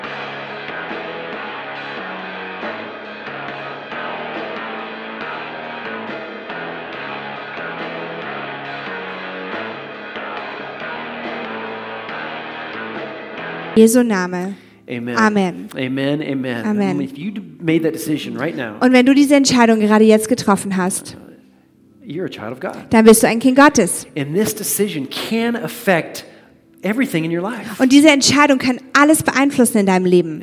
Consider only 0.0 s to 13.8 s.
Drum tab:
CC |x-x-x-x-x-x-x-x-|x-x-x-x-x-x-x-x-|x-x-x-x-x-x-x-x-|x-x-x-x-x-x-x-x-|
SD |---oo-------o--o|---oo-------o---|----o-------o---|----o-------o--o|
BD |o--o--o--o-----o|o-o--o--o--o--o-|o--o--o--o-----o|o-o--o--o--o--o-|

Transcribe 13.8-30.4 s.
Jesu Name. Amen. Amen. Amen. Amen. Amen. If you made that decision right now, Und wenn du diese Entscheidung gerade jetzt getroffen hast, you're a child of God. dann bist du ein Kind Gottes. And this decision can affect everything in your life. Und diese Entscheidung kann alles beeinflussen in deinem Leben.